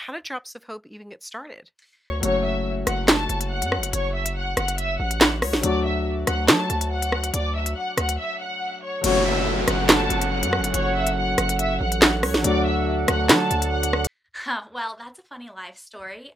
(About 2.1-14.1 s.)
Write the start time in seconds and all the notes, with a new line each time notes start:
Already playing: D2 F#4 C#5 C#6
2.21 F#1 F#3 A3 C#4 C#5, closed hi-hat
2.25 F#4 C#6
2.44 E5 E6
2.86 F#1 F#5 F#6, cross-stick, closed hi-hat
3.07 A4 A5, snare, clap, closed hi-hat
3.29 F#1, closed hi-hat
3.41 closed hi-hat
3.50 F#5 F#6
3.62 F#2, closed hi-hat
3.72 cross-stick
3.78 F#1
3.83 closed hi-hat
3.93 F#1 C#5 C#6, closed hi-hat
4.14 E5 E6
4.26 closed hi-hat
4.37 F#5 F#6
4.57 F#1 F#5 F#6, cross-stick, closed hi-hat
4.68 closed hi-hat
4.78 E5 E6, closed hi-hat
5.00 A1 F#5 F#6
5.11 closed hi-hat
5.21 snare, clap
5.42 C#2 C#5 C#6, cross-stick, open hi-hat
5.53 A1, snare
5.61 D2 F#3 A3 D4 D5 D6, closed hi-hat
5.66 F#4
5.85 E5 E6
6.27 D2 F#5 F#6, cross-stick, closed hi-hat
6.48 F#3 A4 A5, snare, clap, closed hi-hat
6.70 D2, closed hi-hat
6.81 closed hi-hat
6.91 F#5 F#6
7.02 closed hi-hat
7.12 cross-stick
7.24 closed hi-hat
7.34 D2 D5 D6, closed hi-hat
7.55 E5 E6
7.66 closed hi-hat
7.76 F#5 F#6
7.97 D2 F#5 F#6, cross-stick, closed hi-hat
8.09 closed hi-hat
8.19 E5 E6
8.40 F#5 F#6
8.82 C#5 C#6
9.01 F#1 F#3 A3 C#4 A4 C#5 F#5 C#6, closed hi-hat, crash, downlifter
9.06 F#4
9.25 E5 E6
9.67 F#1 F#5 F#6, cross-stick, closed hi-hat
9.88 A4 A5, snare, clap, closed hi-hat
10.10 F#1, closed hi-hat
10.21 closed hi-hat
10.31 F#5 F#6
10.43 F#2, closed hi-hat
10.53 cross-stick
10.58 F#1
10.64 closed hi-hat
10.74 F#1 C#5 C#6, closed hi-hat
10.95 E5 E6
11.07 closed hi-hat
11.18 F#5 F#6
11.38 F#1 F#5 F#6, cross-stick, closed hi-hat
11.49 closed hi-hat
11.59 E5 E6, closed hi-hat
11.80 A1 F#5 F#6
11.92 closed hi-hat
12.02 snare, clap
12.23 C#2 C#5 C#6, cross-stick, open hi-hat
12.34 A1, snare
12.42 D2 D3 F#3 A3 D4 D5 F#5 D6, closed hi-hat
12.47 F#4
12.66 E5 E6
13.08 D2 F#5 F#6, cross-stick, closed hi-hat
13.29 F#3 A4 A5, snare, clap, closed hi-hat
13.51 D2, closed hi-hat
13.62 closed hi-hat
13.72 F#5 F#6
13.83 closed hi-hat
13.93 cross-stick